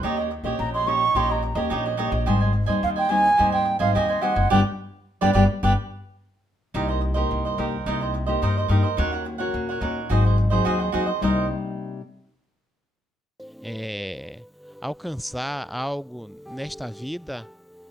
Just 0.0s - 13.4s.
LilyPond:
<<
  \new Staff \with { instrumentName = "Flute" } { \time 4/4 \key c \minor \tempo 4 = 107 r4 bes''16 c'''16 des'''8 c'''16 bes''8 r4 r16 | r4 f''16 g''16 aes''8. g''8 f''16 ees''8 fis''8 | g''16 r4 g''16 g''16 r16 g''16 r4. r16 | r1 |
r1 | r1 | }
  \new Staff \with { instrumentName = "Cavaquinho" } { \time 4/4 \key c \minor <ees' g' des'' ees''>16 <g' des'' ees''>16 r16 <g' des'' ees''>8 <g' des'' ees''>16 <ees' g' des'' ees''>8 <ees' g' des'' ees''>16 <g' des'' ees''>16 r16 <g' des'' ees''>16 <ees' g' des'' ees''>16 <g' des'' ees''>16 <ees' g' des'' ees''>16 <g' des'' ees''>16 | <g' c'' ees'' aes''>16 <c'' ees'' aes''>16 r16 <c'' ees'' aes''>8 <c'' ees'' aes''>16 <g' c'' ees'' aes''>8 <g' c'' ees'' aes''>16 <c'' ees'' aes''>16 r16 <c'' ees'' aes''>16 <g' c'' ees'' aes''>16 <c'' ees'' aes''>16 <g' c'' ees'' aes''>16 <c'' ees'' aes''>16 | <g' b' d''>16 r4 <g' b' d''>16 <g' b' d''>16 r16 <g' b' d''>16 r4. r16 | <ees' bes' c'' ees''>16 <bes' c'' ees''>16 r16 <bes' c'' ees''>8 <bes' c'' ees''>16 <ees' bes' c'' ees''>8 <ees' bes' c'' ees''>16 <bes' c'' ees''>16 r16 <bes' c'' ees''>16 <ees' bes' c'' ees''>16 <bes' c'' ees''>16 <ees' bes' c'' ees''>16 <bes' c'' ees''>16 |
<ees' bes' des'' ges''>16 <bes' des'' ges''>16 r16 <bes' des'' ges''>8 <bes' des'' ges''>16 <ees' bes' des'' ges''>8 <ges' aes' c'' ees''>16 <aes' c'' ees''>16 r16 <aes' c'' ees''>16 <ges' aes' c'' ees''>16 <aes' c'' ees''>16 <ges' aes' c'' ees''>16 <aes' c'' ees''>16 | <ees' bes' c'' ees''>8 r2. r8 | }
  \new Staff \with { instrumentName = "Nylon-string guitar" } { \time 4/4 \key c \minor << { <bes des' g'>8 r16 <bes des' g'>8. <bes des' g'>16 r16 <bes des' g'>8. <bes des' g'>8. <bes des' g'>16 r16 | <g c' ees'>8 r16 <g c' ees'>8. <g c' ees'>16 r16 <g c' ees'>8. <g c' ees'>8. <g c' ees'>8 | <g b d'>16 r4 <g b d'>16 <g b d'>16 r16 <g b d'>16 r4. r16 | <bes ees' g'>8. <bes ees' g'>8. <bes ees' g'>16 r16 <bes ees' g'>8. <bes ees' g'>8. <bes ees' g'>16 r16 |
<bes des' ges'>8. <bes des' ges'>8. <bes des' ges'>16 r16 <ges c' ees'>8. <ges c' ees'>8. <ges c' ees'>16 r16 | <c g bes ees'>8 r2. r8 | } \\ { ees4 bes,4 ees4 bes,4 | aes,4 ees4 aes,4 ees4 | r1 | c4 g,4 c4 g,4 |
ees4 bes,4 aes,4 ees4 | r1 | } >> }
  \new Staff \with { instrumentName = "Upright bass" } { \clef bass \time 4/4 \key c \minor ees,8. bes,,16 bes,,4 bes,,8. ees,16 bes,,8. bes,,16 | aes,,8. ees,16 ees,4 ees,8. aes,,16 ees,8. fis,,16 | g,,16 r4 g,,16 g,,16 r16 g,,16 r4. r16 | c,4 c,8 c,8 c,4 g,8 g,16 r16 |
ees,4 ees,8 ees,8 aes,,4 ees,8 ees,16 r16 | c,8 r2. r8 | }
>>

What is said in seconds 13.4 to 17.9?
é, alcançar algo nesta vida,